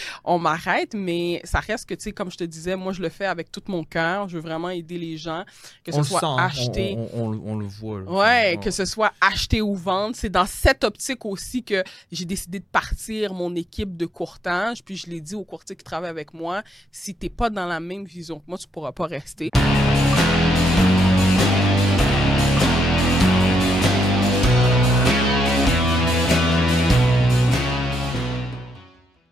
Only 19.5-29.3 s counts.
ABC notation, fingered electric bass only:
X:1
M:4/4
L:1/8
Q:"Swing" 1/4=98
K:B
V:1 name="Fingered electric bass" clef=bass
C,,,2 E,,,2 F,,,2 =G,,,2 | C,,,2 E,,,2 F,,,2 =G,,,2 | B,,,2 C,,2 E,,2 E,,2 | B,,,2 C,,2 B,,,2 F,, E,, |]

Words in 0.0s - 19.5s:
on m'arrête, mais ça reste que, tu sais, comme je te disais, moi, je le fais avec tout mon cœur. Je veux vraiment aider les gens, que ce soit hein. acheté. On, le voit. Ouais, que ce soit acheter ou vendre. C'est dans cette optique aussi que j'ai décidé de partir mon équipe de courtage, puis je l'ai dit aux courtiers qui travaillent avec moi, si t'es pas dans la même vision que moi, tu pourras pas rester.